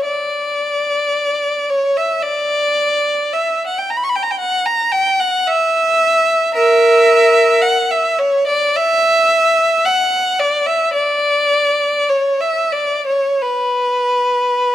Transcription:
0.05 1.66 D5 medium
1.70 1.97 C#5 medium
1.97 2.24 E5 medium
2.23 3.33 D5 medium
3.33 3.66 E5 medium
3.66 3.79 F#5 medium
3.78 3.88 G5 medium
3.90 3.97 A#5 medium
3.97 4.03 B5 medium
4.04 4.10 C#6 medium
4.09 4.16 B5 medium
4.16 4.23 G5 medium
4.23 4.31 A#5 medium
4.31 4.40 G5 medium
4.39 4.66 F#5 medium
4.66 4.93 A#5 medium
4.92 5.19 G5 medium
5.20 5.46 F#5 medium
5.47 6.53 E5 medium
6.54 7.57 A#4 medium
6.54 7.60 E5 medium
7.62 7.89 F#5 medium
7.90 8.18 E5 medium
8.19 8.47 C#5 medium
8.47 8.74 D5 medium
8.76 9.86 E5 medium
9.85 10.39 F#5 medium
10.39 10.66 D5 medium
10.66 10.93 E5 medium
10.93 12.06 D5 medium
12.09 12.40 C#5 medium
12.40 12.72 E5 medium
12.72 13.05 D5 medium
13.06 13.40 C#5 medium
13.42 14.74 B4 medium

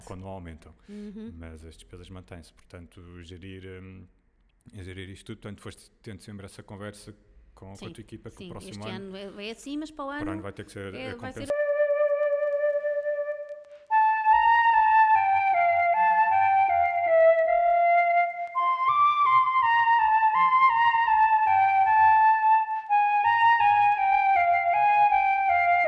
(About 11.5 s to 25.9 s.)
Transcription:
11.50 13.30 D5 medium
13.91 14.34 A5 medium
14.33 14.75 A#5 medium
14.73 15.17 A5 medium
15.15 15.55 G5 medium
15.54 15.95 F5 medium
15.94 16.30 A5 medium
16.30 16.71 G5 medium
16.69 17.09 F5 medium
17.07 17.45 E5 medium
17.46 18.24 F5 medium
18.55 18.90 C6 medium
18.89 19.27 D6 medium
19.26 19.64 C6 medium
19.62 20.00 A#5 medium
19.98 20.36 A5 medium
20.34 20.71 C6 medium
20.69 21.08 A#5 medium
21.07 21.48 A5 medium
21.47 21.84 G5 medium
21.85 22.63 A5 medium
22.89 23.26 G#5 medium
23.24 23.62 A#5 medium
23.60 23.99 G#5 medium
23.98 24.37 G5 medium
24.36 24.75 F5 medium
24.73 25.10 G#5 medium
25.10 25.50 G5 medium
25.49 25.86 F5 medium

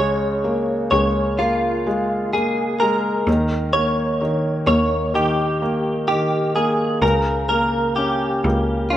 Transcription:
0.00 0.88 C#2 medium
0.00 3.24 C#3 medium
0.00 0.90 G#3 soft
0.00 0.90 C#5 medium
0.44 1.37 A#3 soft
0.91 3.24 C#2 medium
0.91 1.85 G#3 soft
0.91 1.40 C#5 medium
1.39 2.33 A#3 soft
1.39 2.33 F4 medium
1.86 2.80 G#3 soft
2.33 3.25 A#3 soft
2.33 2.82 G#4 medium
2.80 3.27 G#3 soft
2.80 3.70 A#4 medium
3.27 4.64 D#2 medium
3.27 4.20 D#3 medium
3.73 4.67 A#3 soft
3.73 4.66 C#5 medium
4.21 5.13 D#3 soft
4.67 6.99 D#2 medium
4.67 5.61 A#3 soft
4.67 5.15 C#5 medium
5.14 6.08 D#3 soft
5.14 6.07 G4 medium
5.62 6.54 A#3 soft
6.08 7.00 D#3 soft
6.08 6.55 G4 medium
6.55 7.01 A#3 soft
6.55 6.99 G#4 medium
7.02 8.40 C#2 medium
7.02 8.97 C#3 medium
7.02 7.48 A#4 medium
7.49 8.44 A#3 soft
7.49 7.93 A#4 medium
7.96 8.91 C#4 soft
7.96 8.88 G4 medium
8.44 8.97 C#2 medium
8.44 8.97 A#3 soft
8.90 8.97 C#4 soft
8.90 8.97 F4 medium

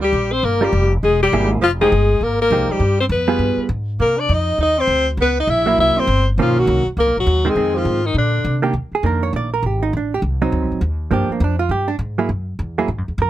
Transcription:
0.00 0.12 D2 medium
0.00 0.34 G3 medium
0.04 0.34 G4 medium
0.13 0.42 A#1 medium
0.32 0.46 C4 medium
0.32 0.46 C5 loud
0.43 0.72 G1 medium
0.43 0.63 A#3 medium
0.43 0.66 A#4 medium
0.61 0.72 G3 medium
0.61 0.91 G3 medium
0.61 0.72 C#4 medium
0.61 0.72 F4 medium
0.61 0.93 G4 medium
0.61 0.72 A#4 medium
0.73 1.02 F1 medium
1.03 1.32 E1 medium
1.03 1.20 G#3 medium
1.03 1.21 G#4 loud
1.23 1.50 G3 medium
1.23 1.50 G4 medium
1.32 1.61 G#1 medium
1.32 1.63 A#3 medium
1.32 1.63 E4 medium
1.32 1.63 G#4 medium
1.62 1.91 F1 medium
1.62 1.70 F3 medium
1.62 1.71 F4 medium
1.81 1.91 F3 medium
1.81 2.25 G#3 medium
1.81 1.91 G#3 medium
1.81 1.91 D#4 medium
1.81 1.92 G4 medium
1.81 2.25 G#4 medium
1.92 2.20 G1 medium
2.21 2.50 G#1 medium
2.21 2.40 A#3 medium
2.21 2.41 A#4 loud
2.41 2.72 A#3 medium
2.41 2.73 A#4 loud
2.51 2.68 C2 loud
2.51 2.81 F3 medium
2.51 2.82 G#3 medium
2.51 2.82 D#4 medium
2.51 2.82 G4 medium
2.69 3.00 G3 medium
2.69 3.00 G4 medium
2.69 muted upright bass stroke soft
2.80 3.09 G2 medium
3.00 3.06 C4 medium
3.00 3.05 C5 medium
3.09 3.38 F2 loud
3.09 3.67 B3 medium
3.09 3.67 B4 medium
3.28 3.67 G3 medium
3.28 3.67 B3 medium
3.28 3.67 F4 medium
3.28 3.68 G#4 medium
3.39 3.57 G2 medium
3.57 muted upright bass stroke soft
3.69 3.98 G#2 medium
4.00 4.29 C3 medium
4.00 4.19 A#3 medium
4.00 4.21 A#4 medium
4.18 4.32 D4 medium
4.18 4.35 D5 medium
4.29 4.58 F2 medium
4.29 4.60 D#4 medium
4.34 4.61 D#5 loud
4.58 4.87 D#2 medium
4.58 4.80 D#4 medium
4.63 4.82 D#5 medium
4.78 5.08 C4 medium
4.78 5.09 C5 loud
4.87 5.17 D2 medium
5.17 5.47 C#2 medium
5.17 5.37 B3 medium
5.22 5.37 B4 loud
5.40 5.51 D#4 medium
5.40 5.52 D#5 loud
5.47 5.77 A#1 medium
5.47 5.79 E4 medium
5.47 5.79 E5 loud
5.66 6.05 F#3 medium
5.66 6.05 A#3 medium
5.66 6.06 E4 medium
5.78 5.95 C2 medium
5.78 5.99 E4 medium
5.78 6.01 E5 loud
5.97 6.26 C4 medium
5.97 6.28 C5 medium
6.07 6.36 G1 loud
6.38 6.66 B1 medium
6.38 6.82 D#3 medium
6.38 6.61 F3 medium
6.38 6.83 A#3 medium
6.38 6.83 C#4 medium
6.42 6.61 F4 medium
6.59 6.87 F#3 medium
6.59 6.87 F#4 loud
6.67 6.84 C2 medium
6.86 muted upright bass stroke soft
6.97 7.06 C#2 medium
6.97 7.15 A#3 medium
6.97 7.15 A#4 loud
7.06 7.16 B1 medium
7.17 7.26 A#1 medium
7.17 7.52 F#3 medium
7.17 7.51 F#4 medium
7.27 7.55 D#2 medium
7.45 7.55 D#3 medium
7.45 7.55 G#3 medium
7.45 7.56 C4 medium
7.50 7.76 G#3 medium
7.50 7.79 G#4 medium
7.56 7.84 F2 medium
7.56 8.00 D#3 medium
7.56 8.00 G#3 medium
7.56 8.01 C4 medium
7.75 8.07 F3 medium
7.75 8.08 F4 medium
7.85 8.14 G#2 medium
8.05 8.15 D#3 medium
8.05 8.16 D#4 medium
8.14 8.43 A#2 medium
8.14 8.60 D3 medium
8.14 8.61 D4 medium
8.45 8.73 C3 medium
8.62 8.73 D#3 medium
8.62 8.73 A#3 medium
8.62 8.73 D4 medium
8.62 8.73 G4 medium
8.73 8.91 D#2 medium
8.92 9.05 G#4 medium
8.92 muted upright bass stroke soft
9.03 9.32 F2 medium
9.03 9.48 D#3 medium
9.03 9.48 A#3 medium
9.03 9.48 D4 medium
9.03 9.23 A#4 medium
9.23 9.34 C#5 medium
9.33 9.62 A#1 medium
9.33 9.53 D5 medium
9.54 9.64 A#4 medium
9.63 9.92 G#1 medium
9.63 9.83 G4 medium
9.83 9.93 D#4 medium
9.93 10.21 A1 medium
9.93 10.13 D4 medium
10.14 10.20 G4 medium
10.22 10.51 C2 medium
10.42 10.80 F#3 medium
10.42 10.80 C4 medium
10.42 10.80 D#4 medium
10.52 10.62 D2 medium
10.62 10.71 C2 medium
10.72 10.80 A1 medium
10.81 11.10 D#2 medium
11.11 11.28 G2 medium
11.11 11.55 F3 medium
11.11 11.31 A#3 medium
11.11 11.43 D4 medium
11.11 11.30 G4 medium
11.29 11.42 A#3 medium
11.29 muted upright bass stroke soft
11.40 11.69 F2 medium
11.40 11.59 D4 medium
11.59 11.70 F4 medium
11.69 11.98 G2 medium
11.69 11.89 G4 medium
11.88 11.95 D4 medium
11.99 12.28 G#2 medium
12.18 12.29 F#3 medium
12.18 12.29 A#3 medium
12.18 12.29 E4 medium
12.18 12.29 G#4 medium
12.29 12.58 F#2 medium
12.59 12.88 E2 medium
12.78 12.88 F#3 medium
12.78 12.88 A#3 medium
12.78 12.89 E4 medium
12.78 12.88 G#4 medium
12.88 12.98 G#2 medium
12.98 13.08 F#2 medium
13.08 13.17 E2 medium
13.18 13.29 F#2 medium
13.18 13.29 A#4 medium

